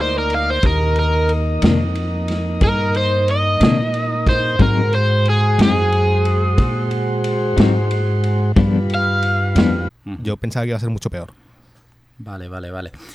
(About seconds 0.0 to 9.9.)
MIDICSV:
0, 0, Header, 1, 6, 480
1, 0, Start_track
1, 0, Key_signature, -3, "minor"
1, 0, Tempo, 660793
1, 463, Time_signature, 12, 3, 24, 8
1, 7187, End_track
2, 0, Start_track
2, 0, Title_t, "Overdriven electric guitar"
2, 0, Program_c, 0, 29
2, 8, Note_on_c, 0, 72, 93
2, 112, Note_off_c, 0, 72, 0
2, 133, Note_on_c, 0, 70, 97
2, 234, Note_off_c, 0, 70, 0
2, 251, Note_on_c, 0, 77, 91
2, 353, Note_off_c, 0, 77, 0
2, 365, Note_on_c, 0, 72, 101
2, 470, Note_off_c, 0, 72, 0
2, 484, Note_on_c, 0, 70, 89
2, 706, Note_off_c, 0, 70, 0
2, 721, Note_on_c, 0, 70, 101
2, 945, Note_off_c, 0, 70, 0
2, 1918, Note_on_c, 0, 70, 100
2, 2144, Note_off_c, 0, 70, 0
2, 2158, Note_on_c, 0, 72, 82
2, 2384, Note_off_c, 0, 72, 0
2, 2402, Note_on_c, 0, 75, 93
2, 3091, Note_off_c, 0, 75, 0
2, 3118, Note_on_c, 0, 72, 87
2, 3344, Note_off_c, 0, 72, 0
2, 3354, Note_on_c, 0, 70, 85
2, 3582, Note_off_c, 0, 70, 0
2, 3594, Note_on_c, 0, 72, 84
2, 3821, Note_off_c, 0, 72, 0
2, 3846, Note_on_c, 0, 68, 92
2, 4068, Note_off_c, 0, 68, 0
2, 4087, Note_on_c, 0, 68, 86
2, 5006, Note_off_c, 0, 68, 0
2, 6498, Note_on_c, 0, 77, 100
2, 7177, Note_off_c, 0, 77, 0
2, 7187, End_track
3, 0, Start_track
3, 0, Title_t, "Tonewheel organ"
3, 0, Program_c, 1, 16
3, 0, Note_on_c, 1, 58, 59
3, 0, Note_on_c, 1, 63, 65
3, 0, Note_on_c, 1, 74, 63
3, 431, Note_off_c, 1, 63, 0
3, 431, Note_off_c, 1, 74, 0
3, 433, Note_off_c, 1, 58, 0
3, 459, Note_on_c, 1, 63, 59
3, 462, Note_on_c, 1, 58, 58
3, 462, Note_on_c, 1, 75, 61
3, 3313, Note_off_c, 1, 63, 0
3, 3314, Note_off_c, 1, 58, 0
3, 3315, Note_off_c, 1, 75, 0
3, 3333, Note_on_c, 1, 66, 61
3, 3336, Note_on_c, 1, 72, 57
3, 3338, Note_on_c, 1, 56, 55
3, 6188, Note_off_c, 1, 66, 0
3, 6189, Note_off_c, 1, 72, 0
3, 6190, Note_off_c, 1, 56, 0
3, 6220, Note_on_c, 1, 55, 62
3, 6220, Note_on_c, 1, 71, 55
3, 6227, Note_on_c, 1, 65, 60
3, 7187, Note_off_c, 1, 55, 0
3, 7187, Note_off_c, 1, 65, 0
3, 7187, Note_off_c, 1, 71, 0
3, 7187, End_track
4, 0, Start_track
4, 0, Title_t, "Clean electric guitar"
4, 0, Program_c, 2, 27
4, 1177, Note_on_c, 2, 62, 66
4, 1185, Note_on_c, 2, 58, 67
4, 1193, Note_on_c, 2, 51, 64
4, 1194, Note_on_c, 2, 48, 57
4, 1324, Note_off_c, 2, 62, 0
4, 1328, Note_off_c, 2, 58, 0
4, 1332, Note_off_c, 2, 51, 0
4, 1333, Note_off_c, 2, 48, 0
4, 2617, Note_on_c, 2, 62, 65
4, 2623, Note_on_c, 2, 58, 57
4, 2627, Note_on_c, 2, 51, 54
4, 2635, Note_on_c, 2, 48, 55
4, 2764, Note_off_c, 2, 62, 0
4, 2767, Note_off_c, 2, 58, 0
4, 2769, Note_off_c, 2, 51, 0
4, 2773, Note_off_c, 2, 48, 0
4, 3334, Note_on_c, 2, 44, 75
4, 3344, Note_on_c, 2, 54, 71
4, 3346, Note_on_c, 2, 60, 82
4, 3354, Note_on_c, 2, 63, 84
4, 3483, Note_off_c, 2, 44, 0
4, 3488, Note_off_c, 2, 54, 0
4, 3489, Note_off_c, 2, 60, 0
4, 3492, Note_off_c, 2, 63, 0
4, 4055, Note_on_c, 2, 63, 60
4, 4060, Note_on_c, 2, 60, 59
4, 4067, Note_on_c, 2, 54, 48
4, 4068, Note_on_c, 2, 44, 47
4, 4203, Note_off_c, 2, 63, 0
4, 4206, Note_off_c, 2, 60, 0
4, 4209, Note_off_c, 2, 54, 0
4, 4210, Note_off_c, 2, 44, 0
4, 5496, Note_on_c, 2, 63, 72
4, 5507, Note_on_c, 2, 60, 75
4, 5511, Note_on_c, 2, 54, 64
4, 5515, Note_on_c, 2, 44, 61
4, 5643, Note_off_c, 2, 63, 0
4, 5649, Note_off_c, 2, 60, 0
4, 5650, Note_off_c, 2, 54, 0
4, 5652, Note_off_c, 2, 44, 0
4, 6220, Note_on_c, 2, 43, 90
4, 6225, Note_on_c, 2, 53, 90
4, 6232, Note_on_c, 2, 59, 89
4, 6238, Note_on_c, 2, 62, 92
4, 6365, Note_off_c, 2, 43, 0
4, 6367, Note_off_c, 2, 53, 0
4, 6371, Note_off_c, 2, 59, 0
4, 6374, Note_off_c, 2, 62, 0
4, 6942, Note_on_c, 2, 62, 68
4, 6950, Note_on_c, 2, 59, 68
4, 6953, Note_on_c, 2, 53, 56
4, 6959, Note_on_c, 2, 43, 53
4, 7085, Note_off_c, 2, 62, 0
4, 7089, Note_off_c, 2, 59, 0
4, 7091, Note_off_c, 2, 53, 0
4, 7094, Note_off_c, 2, 43, 0
4, 7187, End_track
5, 0, Start_track
5, 0, Title_t, "Upright bass"
5, 0, Program_c, 3, 32
5, 0, Note_on_c, 3, 38, 82
5, 442, Note_off_c, 3, 38, 0
5, 458, Note_on_c, 3, 39, 82
5, 1159, Note_off_c, 3, 39, 0
5, 1182, Note_on_c, 3, 41, 93
5, 1881, Note_off_c, 3, 41, 0
5, 1898, Note_on_c, 3, 43, 78
5, 2599, Note_off_c, 3, 43, 0
5, 2620, Note_on_c, 3, 46, 83
5, 3320, Note_off_c, 3, 46, 0
5, 3334, Note_on_c, 3, 44, 87
5, 4037, Note_off_c, 3, 44, 0
5, 4057, Note_on_c, 3, 42, 92
5, 4758, Note_off_c, 3, 42, 0
5, 4777, Note_on_c, 3, 46, 85
5, 5478, Note_off_c, 3, 46, 0
5, 5502, Note_on_c, 3, 44, 91
5, 6200, Note_off_c, 3, 44, 0
5, 6220, Note_on_c, 3, 43, 81
5, 6918, Note_off_c, 3, 43, 0
5, 6938, Note_on_c, 3, 41, 92
5, 7187, Note_off_c, 3, 41, 0
5, 7187, End_track
6, 0, Start_track
6, 0, Title_t, "Drums"
6, 217, Note_on_c, 9, 51, 54
6, 290, Note_off_c, 9, 51, 0
6, 456, Note_on_c, 9, 51, 72
6, 459, Note_on_c, 9, 36, 94
6, 528, Note_off_c, 9, 51, 0
6, 532, Note_off_c, 9, 36, 0
6, 695, Note_on_c, 9, 51, 58
6, 767, Note_off_c, 9, 51, 0
6, 937, Note_on_c, 9, 51, 58
6, 1009, Note_off_c, 9, 51, 0
6, 1176, Note_on_c, 9, 51, 83
6, 1193, Note_on_c, 9, 38, 101
6, 1249, Note_off_c, 9, 51, 0
6, 1265, Note_off_c, 9, 38, 0
6, 1419, Note_on_c, 9, 51, 57
6, 1492, Note_off_c, 9, 51, 0
6, 1657, Note_on_c, 9, 51, 57
6, 1674, Note_on_c, 9, 38, 33
6, 1730, Note_off_c, 9, 51, 0
6, 1746, Note_off_c, 9, 38, 0
6, 1896, Note_on_c, 9, 51, 74
6, 1899, Note_on_c, 9, 36, 82
6, 1968, Note_off_c, 9, 51, 0
6, 1971, Note_off_c, 9, 36, 0
6, 2139, Note_on_c, 9, 51, 56
6, 2212, Note_off_c, 9, 51, 0
6, 2382, Note_on_c, 9, 51, 62
6, 2455, Note_off_c, 9, 51, 0
6, 2620, Note_on_c, 9, 51, 79
6, 2637, Note_on_c, 9, 38, 114
6, 2692, Note_off_c, 9, 51, 0
6, 2709, Note_off_c, 9, 38, 0
6, 2860, Note_on_c, 9, 51, 55
6, 2932, Note_off_c, 9, 51, 0
6, 3099, Note_on_c, 9, 36, 75
6, 3100, Note_on_c, 9, 51, 60
6, 3117, Note_on_c, 9, 38, 32
6, 3171, Note_off_c, 9, 36, 0
6, 3173, Note_off_c, 9, 51, 0
6, 3190, Note_off_c, 9, 38, 0
6, 3337, Note_on_c, 9, 51, 67
6, 3338, Note_on_c, 9, 36, 98
6, 3410, Note_off_c, 9, 36, 0
6, 3410, Note_off_c, 9, 51, 0
6, 3579, Note_on_c, 9, 51, 56
6, 3651, Note_off_c, 9, 51, 0
6, 3817, Note_on_c, 9, 51, 54
6, 3889, Note_off_c, 9, 51, 0
6, 4060, Note_on_c, 9, 51, 78
6, 4077, Note_on_c, 9, 38, 99
6, 4133, Note_off_c, 9, 51, 0
6, 4150, Note_off_c, 9, 38, 0
6, 4303, Note_on_c, 9, 51, 55
6, 4376, Note_off_c, 9, 51, 0
6, 4541, Note_on_c, 9, 51, 60
6, 4614, Note_off_c, 9, 51, 0
6, 4780, Note_on_c, 9, 36, 78
6, 4780, Note_on_c, 9, 51, 78
6, 4852, Note_off_c, 9, 36, 0
6, 4853, Note_off_c, 9, 51, 0
6, 5018, Note_on_c, 9, 51, 61
6, 5091, Note_off_c, 9, 51, 0
6, 5260, Note_on_c, 9, 51, 68
6, 5332, Note_off_c, 9, 51, 0
6, 5502, Note_on_c, 9, 51, 77
6, 5519, Note_on_c, 9, 38, 99
6, 5575, Note_off_c, 9, 51, 0
6, 5592, Note_off_c, 9, 38, 0
6, 5744, Note_on_c, 9, 51, 66
6, 5816, Note_off_c, 9, 51, 0
6, 5982, Note_on_c, 9, 51, 57
6, 6055, Note_off_c, 9, 51, 0
6, 6220, Note_on_c, 9, 51, 82
6, 6222, Note_on_c, 9, 36, 97
6, 6293, Note_off_c, 9, 51, 0
6, 6295, Note_off_c, 9, 36, 0
6, 6462, Note_on_c, 9, 51, 58
6, 6535, Note_off_c, 9, 51, 0
6, 6701, Note_on_c, 9, 51, 60
6, 6774, Note_off_c, 9, 51, 0
6, 6942, Note_on_c, 9, 51, 81
6, 6959, Note_on_c, 9, 38, 105
6, 7015, Note_off_c, 9, 51, 0
6, 7031, Note_off_c, 9, 38, 0
6, 7187, End_track
0, 0, End_of_file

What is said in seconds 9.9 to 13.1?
Yo pensaba que iba a ser mucho peor. Vale, vale, vale.